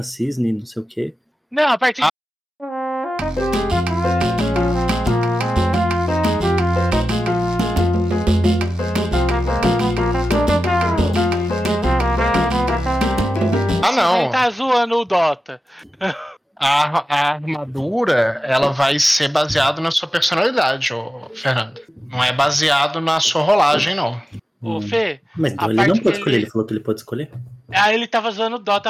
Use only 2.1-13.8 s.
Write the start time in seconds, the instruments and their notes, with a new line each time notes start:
2.61 trombone C#4
2.70 trombone C4
3.05 trombone F4
3.19 upright bass F1, trombone D#4, high conga, high timbale, long guiro
3.37 upright piano C4 C5, trombone G4, high conga
3.53 upright piano G#3 G#4, high conga, high timbale, low timbale, short guiro
3.70 upright bass F2, upright piano F4 F5, trombone F4, high conga, short guiro
3.86 trombone F4, high conga, high timbale, long guiro
4.04 upright piano C4 C5, high conga
4.20 upright bass A#1, high conga, high timbale, low timbale, short guiro
4.38 upright piano G#3 G#4, trombone C#4, high conga, high timbale, short guiro
4.54 upright piano F3 F4, high conga, high timbale, long guiro
4.73 trombone C4, high conga
4.88 upright piano G#3 G#4, high conga, high timbale, low timbale, short guiro
5.05 upright bass A#2, upright piano F3 F4, trombone A#3, high conga, short guiro
5.21 high conga, high timbale, long guiro
5.40 upright piano G#3 G#4, trombone C4, high conga, high timbale
5.56 upright bass F2, high conga, low timbale, short guiro
5.73 upright piano F4 F5, trombone F4, high conga, high timbale, short guiro
5.90 high conga, high timbale, long guiro
6.08 upright piano C4 C5, trombone D#4, high conga
6.24 upright piano G#3 G#4, high conga, high timbale, low timbale, short guiro
6.40 upright bass F2, upright piano F4 F5, trombone G4, high conga, short guiro
6.58 trombone F4, high conga, high timbale, long guiro
6.75 upright piano C4 C5, high conga
6.92 upright bass A#1, trombone D#4, high conga, high timbale, low timbale, short guiro
7.09 upright piano G#3 G#4, trombone F4, high conga, high timbale, short guiro
7.26 upright piano F3 F4, high conga, high timbale, long guiro
7.43 high conga
7.59 upright piano G#3 G#4, high conga, high timbale, short guiro
7.76 upright bass F2, upright piano F3 F4, high conga, high timbale, short guiro
7.93 high conga, low timbale, long guiro
8.11 upright piano G#3 G#4, high conga, low timbale
8.27 upright bass F2, low timbale, short guiro
8.44 upright piano F4 F5, high conga, low timbale, short guiro
8.61 high bongo, high conga, high timbale, long guiro
8.79 upright piano G#3 G#4 C5, high conga
8.95 trombone G#3, high bongo, high conga, high timbale, low timbale, short guiro
9.11 upright bass C2, upright piano F3 F4 F5, trombone C4, high bongo, high conga, short guiro
9.29 trombone A#3, high bongo, high conga, high timbale, long guiro
9.46 upright piano G#3 G#4 C5, trombone A#3, high bongo, high conga
9.62 upright bass A#1, upright piano F3 F4 F5, high bongo, low bongo, high conga, high timbale, low timbale, short guiro
9.79 trombone B3, high bongo, high conga, high timbale, short guiro
9.97 upright piano F3 F4 F5, trombone A#3, high bongo, high conga, high timbale, long guiro
10.14 trombone C4, high conga
10.30 upright piano G#3 G#4 A#4, trombone D4, high bongo, high conga, high timbale, low timbale, short guiro
10.47 upright bass F2, trombone D4, high bongo, high conga, short guiro
10.64 upright piano F3 F4 F5, trombone F4, high bongo, high conga, high timbale, long guiro
10.81 upright piano G#3 G#4 A#4, high bongo, high conga, high timbale
10.97 upright bass F2, high bongo, low bongo, high conga, low timbale, short guiro
11.14 upright piano F3 F4 F5, high bongo, high conga, high timbale, short guiro
11.31 high bongo, high conga, high timbale, long guiro
11.48 upright piano G#3 G#4 C5, high conga
11.65 trombone G#3, high bongo, high conga, high timbale, low timbale, short guiro
11.82 upright bass C2, upright piano F3 F4 F5, trombone C4, high bongo, high conga, short guiro
11.99 trombone A#3, high bongo, high conga, high timbale, long guiro
12.17 upright piano G#3 G#4 C5, trombone A#3, high bongo, high conga
12.33 upright bass C2, upright piano F3 F4 F5, high bongo, low bongo, high conga, high timbale, low timbale, short guiro
12.50 trombone B3, high bongo, high conga, high timbale, short guiro
12.67 upright piano E3 E4 E5, trombone A#3, high bongo, high conga, high timbale, long guiro
12.85 trombone C4, high conga
13.01 upright piano G3 G4 A#4, high bongo, high conga, high timbale, low timbale, short guiro
13.17 upright bass G2, high bongo, high conga, high timbale, short guiro
13.35 upright piano E3 E4 E5, high bongo, high conga, long guiro
13.41 low timbale
13.51 upright piano G3 G4 A#4, high bongo, high conga, high timbale
13.68 upright bass F2, high bongo, low bongo, high conga, short guiro